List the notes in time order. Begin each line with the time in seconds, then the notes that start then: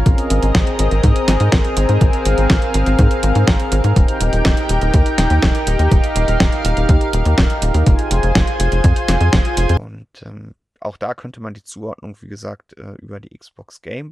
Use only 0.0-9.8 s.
Already playing: A#4
0.06 G#1 C4 G#4 D#5, kick, closed hi-hat
0.18 closed hi-hat
0.30 G#1, closed hi-hat
0.43 G#1, closed hi-hat
0.55 G#1, kick, snare, closed hi-hat
0.67 closed hi-hat
0.79 G#1, closed hi-hat
0.91 G#1, closed hi-hat
1.04 G#2, kick, closed hi-hat
1.16 closed hi-hat
1.28 G#1, snare, closed hi-hat
1.40 G#2, closed hi-hat
1.52 G#1, kick, snare, closed hi-hat
1.65 closed hi-hat
1.77 G#1, closed hi-hat
1.89 G#2, closed hi-hat
2.01 G#1 F5, kick, closed hi-hat
2.13 closed hi-hat
2.25 G#1, closed hi-hat
2.38 G#1, closed hi-hat
2.50 G#1, kick, snare, closed hi-hat
2.62 closed hi-hat
2.74 G#1, closed hi-hat
2.86 G#1, closed hi-hat
2.99 G#2, kick, closed hi-hat
3.11 closed hi-hat
3.23 G#1, closed hi-hat
3.35 G#2, closed hi-hat
3.47 G#1, kick, snare, closed hi-hat
3.60 closed hi-hat
3.72 G#1, closed hi-hat
3.84 G#2, closed hi-hat
3.96 D#1 D#4 G4 G5, kick, closed hi-hat
4.08 closed hi-hat
4.21 D#1, closed hi-hat
4.33 D#1, closed hi-hat
4.45 D#1, kick, snare, closed hi-hat
4.57 closed hi-hat
4.69 D#1, closed hi-hat
4.81 D#1, closed hi-hat
4.94 D#2, kick, closed hi-hat
5.06 closed hi-hat
5.18 D#1, snare, closed hi-hat
5.30 D#2, closed hi-hat
5.42 D#1, kick, snare, closed hi-hat
5.55 closed hi-hat
5.67 D#1, closed hi-hat
5.79 D#2, closed hi-hat
5.91 D#1 F5, kick, closed hi-hat
6.04 closed hi-hat
6.16 D#1, closed hi-hat
6.28 D#1, closed hi-hat
6.40 D#1, kick, snare, closed hi-hat
6.52 closed hi-hat
6.64 D#1, closed hi-hat
6.77 D#1, closed hi-hat
6.89 D#2, kick, closed hi-hat
7.01 closed hi-hat
7.13 D#1, closed hi-hat
7.25 D#2, closed hi-hat
7.38 D#1, kick, snare, closed hi-hat
7.50 closed hi-hat
7.62 D#1, closed hi-hat
7.74 D#2, closed hi-hat
7.86 F1 F4 G#4 C5 G#5, kick, closed hi-hat
7.99 closed hi-hat
8.11 F1, closed hi-hat
8.23 F1, closed hi-hat
8.35 F1, kick, snare, closed hi-hat
8.47 closed hi-hat
8.60 F1, closed hi-hat
8.72 F1, closed hi-hat
8.84 F2, kick, closed hi-hat
8.96 closed hi-hat
9.08 F1, snare, closed hi-hat
9.20 F2, closed hi-hat
9.33 F1, kick, snare, closed hi-hat
9.45 closed hi-hat
9.57 F1, closed hi-hat
9.69 F2, closed hi-hat